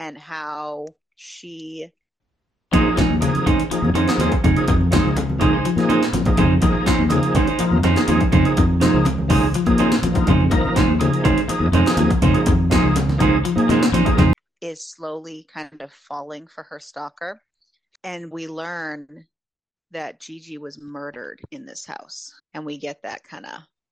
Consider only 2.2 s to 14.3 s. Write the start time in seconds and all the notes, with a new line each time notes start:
2.72 A#1 D#3 F3 A#3 C#4 D#4 G#4 C5, kick, closed hi-hat
2.97 F3 C#4 D#4 G#4, muted fingered electric bass stroke, muted clean electric guitar stroke, kick, snare, closed hi-hat, low conga
3.10 D#2
3.20 C#3 F3 A#3 D#4 G#4, closed hi-hat, high conga
3.35 closed hi-hat, high conga
3.46 D#3 C#4 D#4 G#4 C5, kick, closed hi-hat, high conga, low conga
3.60 closed hi-hat
3.70 F3 A#3 D#4 G#4, muted fingered electric bass stroke, closed hi-hat
3.82 F2, high conga
3.94 F2 D#3 C#4 D#4 G#4 C5, closed hi-hat, high conga
4.07 F3 A#3 D#4 G#4, snare, closed hi-hat
4.18 D#2 C#4 G#4 C5, snare, closed hi-hat, high conga
4.32 kick, closed hi-hat
4.44 F2 C#3 C#4 D#4 G#4, muted clean electric guitar stroke, kick, closed hi-hat, low conga
4.56 F3 A#3 D#4 G#4, closed hi-hat
4.68 F2 D#3, kick, closed hi-hat
4.81 high conga
4.91 F3 A#3 C#4 D#4 G#4 C5, muted clean electric guitar stroke, kick, snare, closed hi-hat, low conga
5.04 C#2
5.16 C#3, closed hi-hat, high conga
5.30 high conga
5.39 D#3 F3 A#3 C#4 D#4 G#4 C5, kick, closed hi-hat, high conga, low conga
5.53 D#4 G#4 C5
5.65 F3, closed hi-hat
5.76 A#2 F3 A#3 D#4 G#4, snare, closed hi-hat
5.89 D#4 G#4 C5, closed hi-hat, high conga
6.03 snare
6.13 A#1 F3, snare, closed hi-hat, high conga
6.25 A#1 F3 A#3 D#4 G#4, kick, closed hi-hat
6.37 F2 C#3 C#4 D#4 G#4 C5, kick, closed hi-hat, low conga
6.60 A#1 D#3 F3 A#3 D#4 G#4, kick, closed hi-hat
6.86 F3 C#4 D#4 G#4 C5, muted fingered electric bass stroke, kick, snare, closed hi-hat
6.99 D#2
7.09 C#3 F3 A#3 D#4 G#4, closed hi-hat, high conga
7.23 closed hi-hat
7.35 D#3 C#4 D#4 G#4 C5, kick, closed hi-hat, high conga, low conga
7.47 D#4 G#4 C5, closed hi-hat
7.58 F3 A#3 D#4 F4, muted fingered electric bass stroke, closed hi-hat
7.71 F2, high conga
7.83 F2 D#3 C#4 D#4 G#4 C5, snare, closed hi-hat, high conga
7.94 F3 A#3 D#4 G#4, snare, closed hi-hat
8.08 D#2 F3 C#4 D#4 G#4 C5, closed hi-hat, high conga
8.21 kick, closed hi-hat
8.32 F2 C#3 C#4 D#4 G#4 C5, kick, closed hi-hat, low conga
8.45 F3 A#3 D#4 G#4, closed hi-hat
8.57 F2 D#3, kick, closed hi-hat
8.80 F3 A#3 C#4 D#4 G#4 C5, snare, closed hi-hat, low conga
8.94 C#2
9.05 C#3, closed hi-hat, high conga
9.18 high conga
9.28 D#3 F3 A#3 C#4 D#4 G#4 C5, kick, open hi-hat, high conga, low conga
9.54 F3, closed hi-hat
9.66 A#2 F3 A#3 D#4 G#4, kick, closed hi-hat
9.78 D#3 C#4 D#4 G#4 C5, closed hi-hat, high conga
9.92 snare
10.02 A#1 F3, closed hi-hat, high conga
10.12 A#1 F3 A#3 D#4 F4, kick, closed hi-hat
10.27 F2 C#3 C#4 D#4 G#4 C5, kick, closed hi-hat, low conga
10.40 high conga
10.50 A#1 D#3 F3 A#3 D#4 A#4, kick, closed hi-hat
10.66 high conga
10.76 F3 C#4 D#4 G#4 C5, muted fingered electric bass stroke, kick, snare, closed hi-hat, low conga
10.88 D#2
10.99 C#3 F3 A#3 D#4 G#4, closed hi-hat, high conga
11.13 closed hi-hat
11.24 D#3 C#4 D#4 G#4 C5, kick, closed hi-hat, high conga, low conga
11.38 closed hi-hat
11.48 F3 A#3 D#4 G#4, muted fingered electric bass stroke, muted clean electric guitar stroke, closed hi-hat
11.60 F2
11.72 F2 D#3 C#4 D#4 G#4 C5, closed hi-hat, high conga, low conga
11.85 F3 A#3 D#4 G#4, snare, closed hi-hat
11.97 D#2 F3, closed hi-hat, high conga
12.10 kick, closed hi-hat
12.22 F2 C#3 C#4 D#4 G#4 C5, kick, closed hi-hat, low conga
12.33 F3 A#3 D#4 G#4, muted fingered electric bass stroke, closed hi-hat
12.46 F2 D#3, kick, closed hi-hat
12.70 F3 A#3 C#4 D#4 G#4 C5, kick, snare, closed hi-hat
12.82 C#2
12.96 C#3, snare, closed hi-hat, high conga
13.09 snare, high conga
13.18 D#3 F3 A#3 C#4 D#4 G#4, kick, closed hi-hat, high conga, low conga
13.22 C5
13.45 F3, closed hi-hat
13.56 A#2 F3 A#3 D#4 G#4, closed hi-hat
13.69 D#3 C#4 D#4 G#4 C5, snare, closed hi-hat, high conga, low conga
13.83 snare
13.92 A#1 F3 C#4 D#4 G#4 C5, closed hi-hat, high conga
14.05 A#1 F3 A#3 D#4 G#4, kick, closed hi-hat
14.18 F2 C#3 D#4 G#4 C5, muted clean electric guitar stroke, kick, snare, closed hi-hat, low conga
14.30 high conga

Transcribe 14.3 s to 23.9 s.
is slowly kind of falling for her stalker. And we learn that Gigi was murdered in this house. And we get that kind of